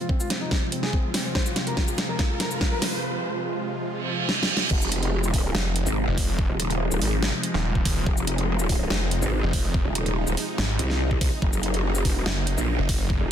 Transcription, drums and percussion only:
0.09 kick
0.20 shaker
0.30 snare, closed hi-hat
0.51 kick, snare
0.72 closed hi-hat
0.83 snare
0.93 kick
1.14 snare, open hi-hat
1.35 kick, snare
1.46 shaker
1.56 snare, closed hi-hat
1.67 closed hi-hat
1.77 kick, snare
1.88 shaker
1.98 snare, closed hi-hat
2.19 kick, snare
2.40 snare, closed hi-hat
2.51 shaker
2.61 kick, snare
2.82 snare, open hi-hat
4.29 snare
4.43 snare
4.57 snare
4.71 kick, crash
4.82 shaker
4.92 closed hi-hat
5.03 closed hi-hat
5.24 shaker
5.34 kick, open hi-hat
5.55 snare
5.76 closed hi-hat
5.87 shaker
6.18 kick, open hi-hat
6.39 kick
6.60 closed hi-hat
6.70 closed hi-hat
6.91 shaker
7.02 open hi-hat
7.22 snare
7.43 closed hi-hat
7.54 snare
7.75 kick
7.85 kick, open hi-hat
8.06 kick
8.17 shaker
8.27 closed hi-hat
8.38 closed hi-hat
8.59 shaker
8.69 kick, open hi-hat
8.90 snare
9.11 closed hi-hat
9.22 shaker
9.53 kick, open hi-hat
9.74 kick
9.95 closed hi-hat
10.06 closed hi-hat
10.27 shaker
10.37 open hi-hat
10.58 snare
10.79 closed hi-hat
10.90 snare
11.11 kick
11.21 kick, open hi-hat
11.42 kick
11.53 shaker
11.63 closed hi-hat
11.74 closed hi-hat
11.95 shaker
12.05 kick, open hi-hat
12.26 snare
12.47 closed hi-hat
12.58 shaker
12.89 kick, open hi-hat
13.10 kick

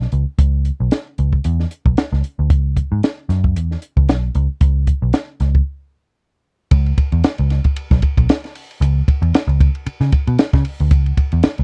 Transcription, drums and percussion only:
0.02 snare
0.12 closed hi-hat
0.39 kick, closed hi-hat
0.65 closed hi-hat
0.91 snare, closed hi-hat
1.18 closed hi-hat
1.33 kick
1.44 closed hi-hat
1.60 snare
1.71 closed hi-hat
1.86 kick
1.97 snare, closed hi-hat
2.13 snare
2.24 closed hi-hat
2.50 kick, closed hi-hat
2.77 kick, closed hi-hat
3.03 snare, closed hi-hat
3.30 snare, closed hi-hat
3.44 kick
3.56 closed hi-hat
3.71 snare
3.82 closed hi-hat
3.97 kick
4.09 snare, closed hi-hat
4.35 closed hi-hat
4.61 kick, closed hi-hat
4.87 kick, closed hi-hat
5.13 snare, closed hi-hat
5.40 snare, closed hi-hat
5.55 kick
6.71 kick, ride bell
6.86 ride bell
6.98 kick, ride bell
7.12 ride bell
7.24 snare, ride bell
7.38 ride bell
7.50 snare, ride bell
7.64 kick, ride bell
7.76 ride bell
7.91 kick, snare
8.02 kick, ride bell
8.17 kick, ride bell
8.29 snare, ride bell
8.44 snare, ride bell
8.55 open hi-hat, ride bell
8.71 ride bell
8.82 hi-hat pedal, ride bell
9.08 kick, ride bell
9.22 ride bell
9.34 snare, ride bell
9.49 ride bell
9.60 kick, ride bell
9.75 ride bell
9.86 ride bell
10.01 snare, ride bell
10.12 kick, ride bell
10.27 ride bell
10.38 snare, ride bell
10.53 kick, snare, ride bell
10.65 open hi-hat, ride bell
10.80 ride bell
10.91 kick, hi-hat pedal, ride bell
11.06 ride bell
11.17 kick, ride bell
11.32 ride bell
11.43 snare, ride bell
11.58 ride bell

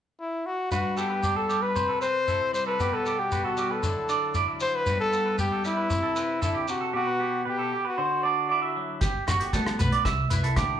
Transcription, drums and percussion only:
0.72 shekere
0.97 shekere
1.23 shekere
1.50 shekere
1.76 shekere
2.02 shekere
2.28 shekere
2.54 shekere
2.80 shekere
3.06 shekere
3.32 shekere
3.57 shekere
3.83 shekere
4.09 shekere
4.34 shekere
4.60 shekere
4.86 shekere
5.13 shekere
5.38 shekere
5.65 shekere
5.90 shekere
6.16 shekere
6.42 shekere
6.68 shekere
9.01 kick, closed hi-hat, muted conga, shekere
9.28 cross-stick, closed hi-hat, shekere
9.41 closed hi-hat
9.53 kick, closed hi-hat, high conga, shekere
9.66 cross-stick
9.79 closed hi-hat, muted conga, high conga, shekere
9.92 closed hi-hat
10.05 kick, cross-stick, closed hi-hat, muted conga, shekere
10.30 closed hi-hat, muted conga, shekere
10.44 closed hi-hat
10.56 kick, cross-stick, closed hi-hat, high conga, shekere

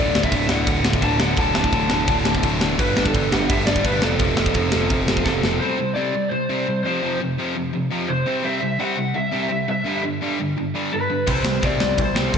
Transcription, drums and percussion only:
0.15 snare
0.23 kick
0.32 kick, crash
0.49 snare
0.67 kick, crash
0.85 snare
0.93 kick
1.02 kick, crash
1.20 snare
1.36 kick, crash
1.55 snare
1.64 kick
1.72 kick, crash
1.90 snare
2.07 kick, crash
2.25 snare
2.35 kick
2.43 kick, crash
2.61 snare
2.79 kick, crash
2.97 snare
3.06 kick
3.15 kick, crash
3.32 snare
3.50 kick, crash
3.67 snare
3.76 kick
3.84 kick, crash
4.02 snare
4.19 kick, crash
4.37 snare
4.46 kick
4.54 kick, crash
4.72 snare
4.90 kick, crash
5.08 snare
5.17 kick
5.26 kick, snare
5.43 snare
11.27 kick, crash
11.45 snare
11.62 kick, open hi-hat
11.80 snare
11.98 kick, open hi-hat
12.16 snare
12.34 kick, open hi-hat

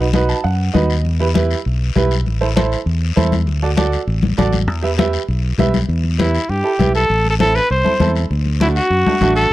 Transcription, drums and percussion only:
0.14 high conga, short guiro
0.29 short guiro
0.44 long guiro
0.75 high conga, short guiro
0.90 short guiro
1.05 high conga, long guiro
1.20 high conga
1.35 high conga, short guiro
1.51 short guiro
1.65 long guiro
1.96 high conga, short guiro
2.11 short guiro
2.26 high conga, long guiro
2.42 high conga
2.56 high conga, short guiro
2.72 short guiro
2.87 long guiro
3.17 high conga, short guiro
3.32 high conga, short guiro
3.47 high conga, long guiro
3.63 high conga
3.77 high conga, short guiro
3.92 short guiro
4.08 long guiro
4.23 high conga
4.37 high conga, short guiro
4.53 high conga, short guiro
4.68 high conga, long guiro
4.84 high conga
4.98 high conga, short guiro
5.13 short guiro
5.28 long guiro
5.59 high conga, short guiro
5.74 high conga, short guiro
5.89 high conga, long guiro
6.04 high conga
6.20 high conga, short guiro
6.35 short guiro
6.49 long guiro
6.79 high conga, short guiro
6.95 short guiro
7.10 high conga, long guiro
7.25 high conga
7.40 high conga, short guiro
7.55 short guiro
7.70 long guiro
7.86 high conga
8.00 high conga, short guiro
8.16 short guiro
8.31 high conga, long guiro
8.46 high conga
8.61 high conga, short guiro
8.76 short guiro
8.91 long guiro
9.07 high conga
9.21 high conga, short guiro
9.37 short guiro

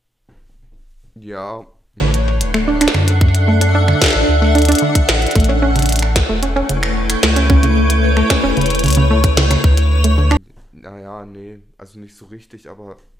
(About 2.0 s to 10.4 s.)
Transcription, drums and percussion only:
2.14 closed hi-hat
2.41 closed hi-hat
2.54 finger snap
2.81 finger snap, closed hi-hat
2.88 snare
2.94 finger snap
3.08 closed hi-hat
3.21 kick
3.35 closed hi-hat
3.61 closed hi-hat
3.88 finger snap
4.02 kick, snare, closed hi-hat
4.04 snare
4.06 snare
4.08 snare
4.10 snare
4.13 snare
4.55 closed hi-hat
4.58 closed hi-hat
4.62 closed hi-hat
4.65 closed hi-hat
4.69 closed hi-hat
4.72 closed hi-hat
4.75 closed hi-hat
4.79 closed hi-hat
4.95 kick, closed hi-hat
5.09 snare
5.22 closed hi-hat
5.27 closed hi-hat
5.31 closed hi-hat
5.35 kick, closed hi-hat
5.40 closed hi-hat
5.44 closed hi-hat
5.76 closed hi-hat
5.79 closed hi-hat
5.82 closed hi-hat
5.86 closed hi-hat
5.89 closed hi-hat
5.92 closed hi-hat
5.96 closed hi-hat
5.99 finger snap, closed hi-hat
6.16 kick, snare, closed hi-hat
6.43 closed hi-hat
6.69 closed hi-hat
6.83 finger snap
7.10 finger snap, closed hi-hat
7.23 finger snap, snare
7.36 closed hi-hat
7.50 kick
7.63 closed hi-hat
7.90 closed hi-hat
8.17 finger snap
8.30 kick, snare, closed hi-hat
8.57 closed hi-hat
8.61 closed hi-hat
8.66 closed hi-hat
8.70 closed hi-hat
8.75 closed hi-hat
8.79 closed hi-hat
8.84 closed hi-hat
8.86 closed hi-hat
8.88 closed hi-hat
8.90 closed hi-hat
8.93 closed hi-hat
8.95 closed hi-hat
9.24 kick, closed hi-hat
9.37 snare
9.51 finger snap, closed hi-hat
9.64 kick
9.77 closed hi-hat
10.04 closed hi-hat
10.31 finger snap

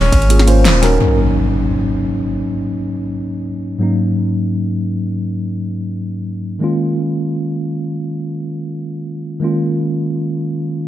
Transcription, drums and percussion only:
0.12 kick, closed hi-hat, ride
0.22 closed hi-hat
0.30 closed hi-hat, ride
0.39 snare, closed hi-hat
0.48 closed hi-hat, ride
0.65 snare, closed hi-hat, ride
0.83 snare, closed hi-hat, ride

